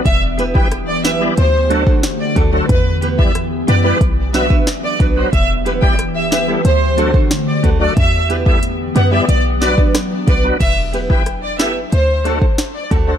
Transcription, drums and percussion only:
0.06 kick, closed hi-hat
0.39 closed hi-hat
0.55 kick
0.72 cross-stick, closed hi-hat
1.04 snare, closed hi-hat
1.37 closed hi-hat
1.71 closed hi-hat
1.87 kick
2.03 snare, closed hi-hat
2.36 kick, closed hi-hat
2.69 kick, closed hi-hat
3.02 closed hi-hat
3.19 kick
3.35 cross-stick, closed hi-hat
3.68 closed hi-hat
4.01 kick, closed hi-hat
4.34 snare, closed hi-hat
4.50 kick
4.67 snare, closed hi-hat
5.00 kick, closed hi-hat
5.33 kick, closed hi-hat
5.66 closed hi-hat
5.82 kick
5.99 cross-stick, closed hi-hat
6.32 snare, closed hi-hat
6.65 closed hi-hat
6.98 closed hi-hat
7.14 kick
7.31 snare, closed hi-hat
7.64 kick, closed hi-hat
7.97 kick, closed hi-hat
8.30 closed hi-hat
8.46 kick
8.63 closed hi-hat
8.96 closed hi-hat
9.29 closed hi-hat
9.62 snare, closed hi-hat
9.78 kick
9.95 cross-stick, snare, closed hi-hat
10.28 kick, closed hi-hat
10.61 kick, closed hi-hat, crash
10.94 closed hi-hat
11.10 kick
11.26 cross-stick, closed hi-hat
11.59 snare, closed hi-hat
11.92 closed hi-hat
12.25 closed hi-hat
12.42 kick
12.58 snare, closed hi-hat
12.91 kick, closed hi-hat

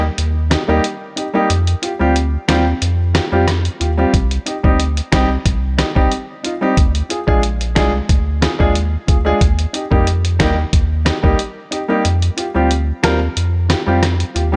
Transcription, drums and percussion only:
0.18 closed hi-hat
0.51 cross-stick, snare, closed hi-hat
0.84 closed hi-hat
1.17 closed hi-hat
1.50 closed hi-hat
1.67 closed hi-hat
1.83 closed hi-hat
2.16 closed hi-hat
2.49 cross-stick, snare, closed hi-hat
2.82 closed hi-hat
3.15 cross-stick, snare, closed hi-hat
3.48 cross-stick, snare, closed hi-hat
3.65 closed hi-hat
3.81 closed hi-hat
4.14 kick, closed hi-hat
4.31 closed hi-hat
4.46 closed hi-hat
4.64 kick
4.80 closed hi-hat
4.97 closed hi-hat
5.12 kick, cross-stick, snare, closed hi-hat
5.46 kick, closed hi-hat
5.79 cross-stick, snare, closed hi-hat
5.96 kick
6.12 closed hi-hat
6.44 closed hi-hat
6.77 kick, closed hi-hat
6.95 closed hi-hat
7.10 closed hi-hat
7.28 kick
7.43 closed hi-hat
7.61 closed hi-hat
7.76 kick, cross-stick, snare, closed hi-hat
8.09 kick, closed hi-hat
8.42 cross-stick, snare, closed hi-hat
8.60 kick
8.75 closed hi-hat
9.08 kick, closed hi-hat
9.41 kick, closed hi-hat
9.59 closed hi-hat
9.74 closed hi-hat
9.92 kick
10.07 closed hi-hat
10.25 closed hi-hat
10.40 kick, cross-stick, snare, closed hi-hat
10.73 kick, closed hi-hat
11.06 cross-stick, snare, closed hi-hat
11.24 kick
11.39 closed hi-hat
11.72 closed hi-hat
12.05 closed hi-hat
12.22 closed hi-hat
12.38 closed hi-hat
12.71 closed hi-hat
13.04 cross-stick, snare, closed hi-hat
13.37 closed hi-hat
13.70 cross-stick, snare, closed hi-hat
14.03 cross-stick, snare, closed hi-hat
14.20 closed hi-hat
14.36 closed hi-hat

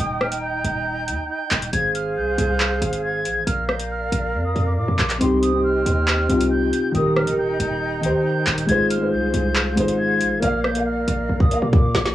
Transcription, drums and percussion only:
0.21 cross-stick
0.32 closed hi-hat
0.64 closed hi-hat
1.08 closed hi-hat
1.51 clap, closed hi-hat
1.62 closed hi-hat
1.73 closed hi-hat
1.95 closed hi-hat
2.38 closed hi-hat
2.60 clap
2.82 closed hi-hat
2.93 closed hi-hat
3.25 closed hi-hat
3.47 closed hi-hat
3.69 cross-stick
3.79 closed hi-hat
4.12 closed hi-hat
4.56 closed hi-hat
4.99 clap, closed hi-hat
5.10 clap, closed hi-hat
5.21 closed hi-hat
5.43 closed hi-hat
5.86 closed hi-hat
6.08 clap
6.30 closed hi-hat
6.41 closed hi-hat
6.73 closed hi-hat
6.95 closed hi-hat
7.16 cross-stick
7.27 closed hi-hat
7.60 closed hi-hat
8.03 closed hi-hat
8.47 clap, closed hi-hat
8.58 closed hi-hat
8.69 closed hi-hat
8.90 closed hi-hat
9.34 closed hi-hat
9.56 clap
9.77 closed hi-hat
9.88 closed hi-hat
10.21 closed hi-hat
10.43 closed hi-hat
10.64 cross-stick
10.75 closed hi-hat
11.08 closed hi-hat
11.40 kick
11.51 closed hi-hat
11.73 kick
11.95 snare, closed hi-hat
12.06 snare, closed hi-hat

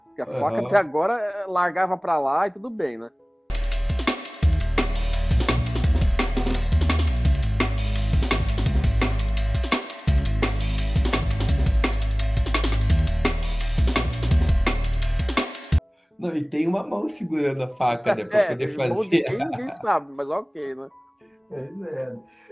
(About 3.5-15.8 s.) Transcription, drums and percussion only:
3.55 open hi-hat, ride
3.64 closed hi-hat
3.71 closed hi-hat, ride
3.89 kick, closed hi-hat, ride
3.99 snare, ride
4.07 snare, closed hi-hat, ride
4.25 open hi-hat, ride
4.34 closed hi-hat
4.43 kick, closed hi-hat, ride
4.53 ride
4.60 closed hi-hat, ride
4.78 snare, closed hi-hat, ride
4.95 open hi-hat
5.05 closed hi-hat
5.13 closed hi-hat, ride
5.31 kick, closed hi-hat, ride
5.40 snare
5.48 snare, closed hi-hat, ride
5.58 kick
5.66 open hi-hat, ride
5.75 snare, closed hi-hat
5.84 kick, closed hi-hat, ride
5.95 snare
6.01 kick, closed hi-hat, ride
6.19 snare, closed hi-hat, ride
6.37 snare, open hi-hat, ride
6.46 snare, closed hi-hat, ride
6.50 snare, ride
6.54 closed hi-hat, ride
6.72 kick, closed hi-hat, ride
6.81 snare, ride
6.89 snare, closed hi-hat, ride
6.99 snare, closed hi-hat
7.07 open hi-hat, ride
7.17 closed hi-hat
7.25 kick, closed hi-hat, ride
7.35 ride
7.43 closed hi-hat, ride
7.60 snare, closed hi-hat, ride
7.78 open hi-hat
7.87 closed hi-hat
7.95 closed hi-hat, ride
8.13 kick, closed hi-hat, ride
8.22 snare
8.31 snare, closed hi-hat, ride
8.40 kick
8.49 open hi-hat, ride
8.58 snare, closed hi-hat
8.66 kick, closed hi-hat, ride
8.75 snare
8.84 kick, closed hi-hat, ride
9.02 snare, closed hi-hat, ride
9.19 open hi-hat, ride
9.29 closed hi-hat
9.37 closed hi-hat, ride
9.54 kick, closed hi-hat, ride
9.63 snare, ride
9.71 snare, closed hi-hat, ride
9.90 open hi-hat, ride
9.99 closed hi-hat
10.07 kick, closed hi-hat, ride
10.17 ride
10.25 closed hi-hat, ride
10.42 snare, closed hi-hat, ride
10.60 open hi-hat
10.70 closed hi-hat
10.78 closed hi-hat, ride
10.96 kick, closed hi-hat, ride
11.05 snare
11.12 snare, closed hi-hat, ride
11.23 kick
11.30 open hi-hat, ride
11.39 snare, closed hi-hat
11.49 kick, closed hi-hat, ride
11.58 snare
11.66 kick, closed hi-hat, ride
11.84 snare, closed hi-hat, ride
11.93 closed hi-hat
12.02 open hi-hat, ride
12.11 closed hi-hat
12.19 closed hi-hat, ride
12.37 kick, closed hi-hat, ride
12.46 snare, ride
12.54 snare, closed hi-hat, ride
12.64 snare, ride
12.72 snare, open hi-hat, ride
12.81 closed hi-hat, ride
12.90 kick, closed hi-hat, ride
12.99 ride
13.07 closed hi-hat, ride
13.25 snare, closed hi-hat, ride
13.42 open hi-hat
13.52 closed hi-hat
13.60 closed hi-hat, ride
13.78 kick, closed hi-hat, ride
13.87 snare
13.96 snare, closed hi-hat, ride
14.05 kick
14.13 open hi-hat, ride
14.23 snare, closed hi-hat
14.31 kick, closed hi-hat, ride
14.41 snare
14.49 kick, closed hi-hat, ride
14.66 snare, closed hi-hat, ride
14.84 open hi-hat, ride
14.94 closed hi-hat
15.02 closed hi-hat, ride
15.19 kick, closed hi-hat, ride
15.29 snare, ride
15.37 snare, closed hi-hat, ride
15.55 open hi-hat, ride
15.64 closed hi-hat
15.72 kick, closed hi-hat, ride

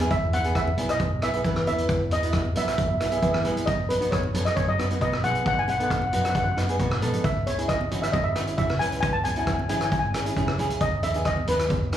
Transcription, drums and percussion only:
0.00 high conga
0.10 kick, closed hi-hat
0.33 closed hi-hat, high conga, low conga
0.44 closed hi-hat
0.55 kick, cross-stick, closed hi-hat
0.68 high conga
0.78 closed hi-hat, low conga
0.89 cross-stick, closed hi-hat
0.99 kick, closed hi-hat, high conga
1.22 cross-stick, closed hi-hat
1.33 closed hi-hat
1.44 kick, closed hi-hat
1.56 cross-stick, high conga
1.67 closed hi-hat, low conga
1.78 closed hi-hat
1.89 kick, closed hi-hat
2.11 closed hi-hat, high conga, low conga
2.23 closed hi-hat
2.33 kick, cross-stick, closed hi-hat
2.45 high conga
2.56 closed hi-hat, low conga
2.68 cross-stick, closed hi-hat
2.78 kick, closed hi-hat, high conga
3.00 cross-stick, closed hi-hat
3.12 closed hi-hat
3.22 kick, closed hi-hat
3.34 cross-stick, high conga
3.45 closed hi-hat, low conga
3.57 closed hi-hat
3.67 kick, closed hi-hat
3.90 closed hi-hat, high conga, low conga
4.02 closed hi-hat
4.12 kick, cross-stick, closed hi-hat
4.23 high conga
4.34 closed hi-hat, low conga
4.46 cross-stick, closed hi-hat
4.57 kick, closed hi-hat, high conga
4.79 cross-stick, closed hi-hat
4.90 closed hi-hat
5.01 kick, closed hi-hat
5.12 cross-stick, high conga
5.24 closed hi-hat, low conga
5.35 closed hi-hat
5.46 kick, closed hi-hat
5.68 closed hi-hat, high conga
5.80 closed hi-hat
5.90 kick, cross-stick, closed hi-hat
6.02 high conga
6.13 closed hi-hat, low conga
6.25 cross-stick, closed hi-hat
6.35 kick, closed hi-hat
6.58 cross-stick, closed hi-hat
6.69 closed hi-hat
6.79 kick, closed hi-hat
6.91 cross-stick, high conga
7.02 closed hi-hat, low conga
7.13 closed hi-hat, low conga
7.24 kick, closed hi-hat
7.47 closed hi-hat, high conga
7.58 closed hi-hat
7.69 kick, cross-stick, closed hi-hat
7.81 high conga
7.91 closed hi-hat, low conga
8.03 cross-stick, closed hi-hat
8.13 kick, closed hi-hat, high conga
8.36 cross-stick, closed hi-hat
8.47 closed hi-hat
8.58 kick, closed hi-hat
8.70 cross-stick, high conga
8.81 closed hi-hat, low conga
8.92 closed hi-hat
9.03 kick, closed hi-hat
9.25 closed hi-hat, high conga, low conga
9.36 closed hi-hat
9.47 kick, cross-stick, closed hi-hat
9.59 high conga
9.69 closed hi-hat, low conga
9.81 cross-stick, closed hi-hat
9.92 kick, closed hi-hat, high conga
10.14 cross-stick, closed hi-hat
10.26 closed hi-hat
10.37 kick, closed hi-hat
10.48 cross-stick, high conga
10.58 closed hi-hat, low conga
10.70 closed hi-hat
10.80 kick, closed hi-hat
11.03 closed hi-hat, high conga, low conga
11.14 closed hi-hat
11.25 kick, cross-stick, closed hi-hat
11.37 high conga
11.47 closed hi-hat, low conga
11.59 cross-stick, closed hi-hat
11.70 kick, closed hi-hat, high conga
11.93 cross-stick, closed hi-hat

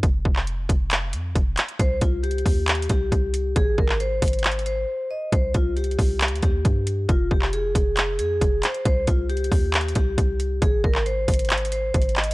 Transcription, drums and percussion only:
0.03 kick, closed hi-hat
0.25 kick
0.36 clap
0.47 closed hi-hat
0.69 kick, closed hi-hat
0.91 clap, closed hi-hat
1.13 closed hi-hat
1.35 kick, closed hi-hat
1.57 clap, closed hi-hat
1.68 closed hi-hat
1.79 kick, closed hi-hat
2.01 kick, closed hi-hat
2.24 closed hi-hat
2.31 closed hi-hat
2.38 closed hi-hat
2.46 kick, open hi-hat
2.68 clap, closed hi-hat
2.75 closed hi-hat
2.82 closed hi-hat
2.89 kick, closed hi-hat
3.12 kick, closed hi-hat
3.34 closed hi-hat
3.56 kick, closed hi-hat
3.78 kick
3.89 clap
4.00 closed hi-hat
4.22 kick, closed hi-hat, open hi-hat
4.28 closed hi-hat
4.33 closed hi-hat
4.39 closed hi-hat
4.44 clap, closed hi-hat
4.52 closed hi-hat
4.59 closed hi-hat
4.66 closed hi-hat
5.32 kick, closed hi-hat
5.54 kick, closed hi-hat
5.77 closed hi-hat
5.84 closed hi-hat
5.91 closed hi-hat
5.99 kick, open hi-hat
6.21 clap, closed hi-hat
6.28 closed hi-hat
6.36 closed hi-hat
6.42 kick, closed hi-hat
6.65 kick, closed hi-hat
6.87 closed hi-hat
7.09 kick, closed hi-hat
7.31 kick
7.42 clap
7.53 closed hi-hat
7.75 kick, closed hi-hat
7.97 clap, closed hi-hat
8.19 closed hi-hat
8.41 kick, closed hi-hat
8.63 clap, closed hi-hat
8.74 closed hi-hat
8.85 kick, closed hi-hat
9.07 kick, closed hi-hat
9.30 closed hi-hat
9.37 closed hi-hat
9.44 closed hi-hat
9.52 kick, open hi-hat
9.74 clap, closed hi-hat
9.81 closed hi-hat
9.88 closed hi-hat
9.95 kick, closed hi-hat
10.18 kick, closed hi-hat
10.40 closed hi-hat
10.62 kick, closed hi-hat
10.84 kick
10.95 clap
11.06 closed hi-hat
11.28 kick, closed hi-hat, open hi-hat
11.34 closed hi-hat
11.39 closed hi-hat
11.45 closed hi-hat
11.50 clap, closed hi-hat
11.58 closed hi-hat
11.65 closed hi-hat
11.72 closed hi-hat
11.94 kick, closed hi-hat
12.02 closed hi-hat
12.09 closed hi-hat
12.16 clap, closed hi-hat
12.24 closed hi-hat

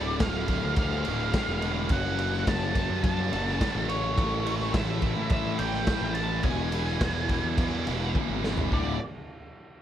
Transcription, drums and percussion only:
0.20 kick, snare, ride
0.48 kick, ride
0.76 kick, ride
1.05 ride
1.33 kick, snare, ride
1.62 ride
1.89 kick, ride
2.19 ride
2.33 snare
2.47 kick, snare, ride
2.75 kick, snare, ride
3.04 kick, ride
3.33 ride
3.47 snare
3.61 kick, snare, ride
3.89 ride
4.18 kick, ride
4.46 ride
4.60 snare
4.74 kick, snare, ride
5.02 kick, ride
5.30 kick, ride
5.59 ride
5.73 snare
5.87 kick, snare, ride
6.15 ride
6.43 kick, ride
6.72 ride
6.87 snare
7.01 kick, snare, ride
7.29 kick, snare, ride
7.58 kick, ride
7.87 ride
8.15 kick, high tom
8.44 snare
8.57 floor tom
8.72 kick

